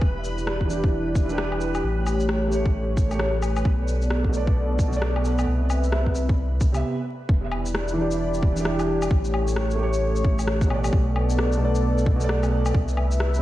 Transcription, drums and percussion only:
0.01 kick loud
0.24 shaker medium
0.38 shaker soft
0.47 cross-stick loud
0.61 kick medium
0.70 shaker medium
0.84 kick loud
1.15 kick loud
1.15 shaker soft
1.29 shaker soft
1.38 cross-stick loud
1.52 low woodblock soft
1.61 shaker medium
1.75 low woodblock medium
1.75 shaker soft
2.06 low woodblock medium
2.06 shaker medium
2.20 shaker soft
2.29 cross-stick loud
2.52 shaker soft
2.66 kick loud
2.97 kick loud
2.97 shaker medium
3.11 low woodblock soft
3.11 shaker soft
3.19 cross-stick loud
3.42 low woodblock medium
3.42 shaker medium
3.56 low woodblock medium
3.56 shaker soft
3.65 kick loud
3.88 shaker medium
4.02 shaker soft
4.10 cross-stick medium
4.25 kick medium
4.33 shaker soft
4.47 kick loud
4.79 kick loud
4.79 shaker medium
4.93 shaker soft
5.02 cross-stick loud
5.16 low woodblock medium
5.25 shaker medium
5.39 low woodblock medium
5.39 shaker soft
5.70 low woodblock medium
5.70 shaker medium
5.84 shaker soft
5.92 cross-stick loud
6.07 kick medium
6.15 shaker medium
6.29 kick loud
6.61 kick loud
6.61 shaker medium
6.74 low woodblock soft
6.74 shaker soft
7.29 kick loud
7.52 low woodblock medium
7.66 shaker medium
7.75 cross-stick loud
7.88 shaker soft
8.11 shaker medium
8.34 shaker soft
8.43 kick loud
8.57 shaker medium
8.65 cross-stick loud
8.79 low woodblock medium
8.79 shaker soft
9.02 low woodblock medium
9.02 shaker medium
9.11 kick loud
9.25 shaker soft
9.34 low woodblock medium
9.48 shaker medium
9.56 cross-stick loud
9.71 shaker soft
9.93 shaker medium
10.16 shaker soft
10.24 kick loud
10.39 low woodblock soft
10.39 shaker medium
10.47 cross-stick loud
10.61 kick loud
10.61 shaker soft
10.70 low woodblock medium
10.84 low woodblock medium
10.84 shaker medium
10.93 kick loud
11.16 low woodblock medium
11.30 shaker medium
11.39 cross-stick loud
11.52 shaker soft
11.75 shaker medium
11.98 shaker soft
12.06 kick loud
12.21 shaker medium
12.29 cross-stick loud
12.43 low woodblock soft
12.43 shaker soft
12.66 low woodblock medium
12.66 shaker medium
12.74 kick loud
12.88 shaker soft
12.97 low woodblock medium
13.11 shaker medium
13.20 cross-stick loud
13.34 shaker soft

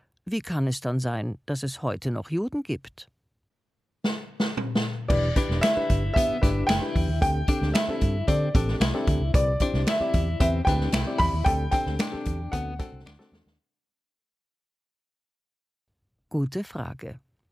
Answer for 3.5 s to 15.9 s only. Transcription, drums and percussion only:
4.04 snare medium
4.40 snare medium
4.57 mid tom medium
4.75 snare medium
5.10 kick loud
5.10 crash medium
5.36 kick medium
5.36 closed hi-hat medium
5.50 snare soft
5.63 finger snap medium
5.63 snare loud
5.63 closed hi-hat medium
5.90 kick medium
5.90 closed hi-hat medium
6.16 kick medium
6.16 closed hi-hat loud
6.43 kick medium
6.43 snare soft
6.43 closed hi-hat medium
6.69 finger snap medium
6.69 snare loud
6.69 closed hi-hat medium
6.96 kick medium
6.96 open hi-hat medium
7.22 kick loud
7.22 closed hi-hat loud
7.48 kick medium
7.48 closed hi-hat medium
7.62 snare soft
7.74 finger snap medium
7.74 snare loud
7.74 closed hi-hat medium
8.01 kick medium
8.01 closed hi-hat medium
8.28 kick medium
8.28 closed hi-hat medium
8.55 kick loud
8.55 closed hi-hat medium
8.68 snare soft
8.81 finger snap medium
8.81 snare loud
8.81 closed hi-hat medium
9.07 kick loud
9.07 closed hi-hat medium
9.34 kick loud
9.34 closed hi-hat loud
9.60 kick medium
9.60 closed hi-hat medium
9.74 snare soft
9.86 finger snap loud
9.86 snare loud
9.86 closed hi-hat medium
10.13 kick medium
10.13 closed hi-hat medium
10.40 kick medium
10.40 closed hi-hat loud
10.67 kick loud
10.67 snare soft
10.67 closed hi-hat medium
10.80 snare soft
10.92 finger snap medium
10.92 snare loud
10.92 closed hi-hat medium
11.19 kick loud
11.19 open hi-hat medium
11.46 kick loud
11.46 closed hi-hat medium
11.71 kick medium
11.71 closed hi-hat medium
11.86 snare soft
11.99 finger snap medium
11.99 snare loud
11.99 closed hi-hat medium
12.25 kick medium
12.25 closed hi-hat medium
12.53 kick loud
12.53 closed hi-hat loud
12.79 kick medium
12.79 snare soft
12.79 closed hi-hat medium
13.07 finger snap medium
13.07 snare medium
13.20 snare medium
13.33 snare medium
13.47 snare medium

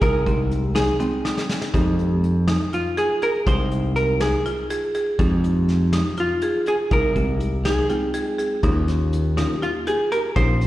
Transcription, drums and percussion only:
0.02 kick loud
0.02 closed hi-hat medium
0.26 kick medium
0.26 closed hi-hat medium
0.51 closed hi-hat medium
0.76 snare medium
0.76 closed hi-hat medium
1.00 closed hi-hat medium
1.25 snare medium
1.37 snare medium
1.49 snare medium
1.62 snare medium
1.74 kick medium
1.74 closed hi-hat medium
1.99 closed hi-hat soft
2.24 closed hi-hat soft
2.48 snare medium
2.48 closed hi-hat medium
2.73 closed hi-hat soft
2.97 closed hi-hat medium
3.22 closed hi-hat medium
3.47 kick medium
3.47 closed hi-hat medium
3.71 closed hi-hat medium
3.96 closed hi-hat medium
4.20 snare medium
4.20 closed hi-hat medium
4.46 closed hi-hat medium
4.70 closed hi-hat medium
4.94 closed hi-hat medium
5.19 kick medium
5.19 closed hi-hat medium
5.44 closed hi-hat soft
5.68 snare soft
5.68 closed hi-hat medium
5.93 snare medium
5.93 closed hi-hat medium
6.17 closed hi-hat soft
6.42 closed hi-hat medium
6.66 closed hi-hat medium
6.91 kick medium
6.91 closed hi-hat medium
7.16 kick medium
7.16 closed hi-hat medium
7.40 closed hi-hat medium
7.65 snare medium
7.65 closed hi-hat medium
7.89 closed hi-hat medium
8.14 closed hi-hat medium
8.39 closed hi-hat medium
8.63 kick medium
8.63 closed hi-hat medium
8.88 snare soft
8.88 closed hi-hat medium
9.13 closed hi-hat medium
9.38 snare medium
9.38 closed hi-hat medium
9.62 closed hi-hat medium
9.87 closed hi-hat medium
10.12 closed hi-hat medium
10.36 kick loud
10.36 closed hi-hat medium
10.61 closed hi-hat medium

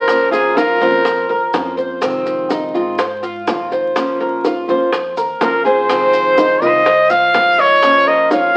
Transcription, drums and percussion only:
0.08 high bongo medium
0.08 maracas medium
0.33 high bongo soft
0.33 maracas medium
0.57 high bongo medium
0.57 maracas medium
0.81 high bongo soft
0.81 maracas soft
1.05 high bongo medium
1.05 maracas medium
1.30 high bongo soft
1.54 high bongo medium
1.54 low bongo medium
1.54 maracas medium
1.78 maracas soft
2.02 high bongo medium
2.02 maracas medium
2.26 high bongo soft
2.26 maracas medium
2.50 high bongo medium
2.50 maracas medium
2.75 high bongo soft
2.75 maracas soft
2.99 high bongo medium
2.99 maracas medium
3.23 maracas medium
3.47 high bongo medium
3.47 low bongo medium
3.47 maracas medium
3.72 high bongo soft
3.72 maracas soft
3.96 high bongo medium
3.96 maracas medium
4.20 high bongo soft
4.45 high bongo medium
4.45 maracas medium
4.69 high bongo soft
4.69 maracas soft
4.93 high bongo medium
4.93 maracas medium
5.17 high bongo soft
5.17 maracas medium
5.41 high bongo medium
5.41 low bongo medium
5.41 maracas medium
5.66 maracas soft
5.89 high bongo medium
5.89 maracas medium
6.13 high bongo soft
6.13 maracas medium
6.38 high bongo medium
6.38 maracas medium
6.62 high bongo soft
6.62 maracas soft
6.86 high bongo medium
6.86 maracas medium
7.10 maracas medium
7.34 high bongo medium
7.34 low bongo medium
7.34 maracas medium
7.59 high bongo soft
7.59 maracas soft
7.83 high bongo medium
7.83 maracas medium
8.07 high bongo soft
8.31 high bongo medium
8.31 maracas medium

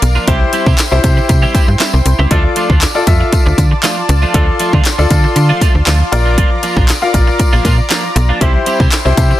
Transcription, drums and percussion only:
0.02 closed hi-hat medium
0.02 tambourine medium
0.15 tambourine soft
0.28 kick loud
0.28 closed hi-hat loud
0.53 closed hi-hat medium
0.53 tambourine soft
0.66 kick medium
0.66 tambourine soft
0.78 snare medium
0.78 clap loud
0.78 closed hi-hat medium
0.78 tambourine loud
0.92 tambourine medium
1.04 kick loud
1.04 closed hi-hat medium
1.04 tambourine soft
1.17 tambourine soft
1.29 kick loud
1.29 closed hi-hat medium
1.29 tambourine medium
1.43 tambourine soft
1.55 kick medium
1.55 closed hi-hat medium
1.55 tambourine medium
1.80 snare loud
1.80 clap loud
1.80 closed hi-hat medium
1.80 tambourine medium
2.06 closed hi-hat medium
2.06 tambourine medium
2.31 kick loud
2.31 closed hi-hat loud
2.56 closed hi-hat medium
2.56 tambourine soft
2.70 kick medium
2.82 snare medium
2.82 clap loud
2.82 closed hi-hat medium
2.82 tambourine loud
2.95 tambourine medium
3.07 kick loud
3.07 closed hi-hat medium
3.07 tambourine medium
3.32 kick medium
3.32 closed hi-hat medium
3.32 tambourine medium
3.46 tambourine soft
3.58 kick medium
3.58 closed hi-hat medium
3.58 tambourine medium
3.83 snare loud
3.83 clap loud
3.83 closed hi-hat medium
3.83 tambourine medium
4.09 closed hi-hat medium
4.09 tambourine medium
4.22 tambourine soft
4.34 kick loud
4.34 closed hi-hat loud
4.60 closed hi-hat medium
4.60 tambourine medium
4.73 kick medium
4.85 snare medium
4.85 clap loud
4.85 closed hi-hat medium
4.85 tambourine loud
4.99 tambourine medium
5.11 kick loud
5.11 closed hi-hat medium
5.11 tambourine medium
5.24 tambourine soft
5.36 closed hi-hat medium
5.36 tambourine medium
5.61 kick medium
5.61 closed hi-hat medium
5.61 tambourine medium
5.87 snare loud
5.87 clap loud
5.87 closed hi-hat medium
5.87 tambourine medium
6.13 closed hi-hat medium
6.13 tambourine medium
6.38 kick loud
6.38 closed hi-hat loud
6.63 closed hi-hat medium
6.63 tambourine soft
6.77 kick medium
6.89 snare medium
6.89 clap loud
6.89 closed hi-hat medium
6.89 tambourine loud
7.02 tambourine medium
7.14 kick loud
7.14 closed hi-hat medium
7.14 tambourine medium
7.27 tambourine soft
7.39 kick loud
7.39 closed hi-hat medium
7.39 tambourine medium
7.53 tambourine soft
7.65 kick medium
7.65 closed hi-hat medium
7.65 tambourine medium
7.90 snare loud
7.90 clap loud
7.90 closed hi-hat medium
7.90 tambourine medium
8.16 closed hi-hat medium
8.16 tambourine medium
8.41 kick loud
8.41 closed hi-hat loud
8.66 closed hi-hat medium
8.66 tambourine medium
8.80 kick medium
8.80 tambourine soft
8.92 snare medium
8.92 clap loud
8.92 closed hi-hat medium
8.92 tambourine loud
9.06 tambourine medium
9.17 kick loud
9.17 closed hi-hat medium
9.17 tambourine medium
9.31 tambourine soft

